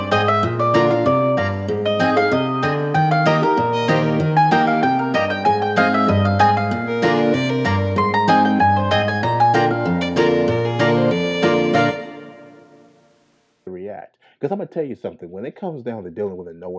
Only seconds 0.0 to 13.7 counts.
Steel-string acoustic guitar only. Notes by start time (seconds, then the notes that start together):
Already playing: G2
0.12 G#2
0.43 A#2
0.74 D3 A#3 D4 F4
0.90 D4 F4
1.06 C3
1.37 G2
1.68 G#2
1.99 G#3 C4 D#4 G#4
2.16 D#4 G#4
2.31 C3
2.63 D3
2.95 D#3
3.26 D#3 A#3 D#4 G4
3.42 D#4 G4
3.57 A#2
3.88 D#3 A#3 D#4 G4
4.20 D#3
4.51 D#3 A#3 D#4 G4
4.83 C3
5.14 G2
5.46 G#2
5.77 G#3 C4 D#4 G#4
6.08 G2
6.40 G#2
6.71 A#2
7.02 D3 A#3 D4 F4
7.34 C3
7.65 G2
7.96 G#2
8.27 G#3 C4 D#4 G#4
8.59 G2
8.91 G#2
9.23 A#2
9.54 D3 A#3 D4 F4
9.70 D4 F4
9.86 F2
10.16 D3 A#3 D4 F4
10.48 A#2
10.79 D3 A#3 D4 F4
11.11 F2
11.42 D3 A#3 D4 F4
11.73 A#2 D3 A#3 D4 F4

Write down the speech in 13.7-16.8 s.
react. Because I'm going to tell you something when it comes down to dealing with a know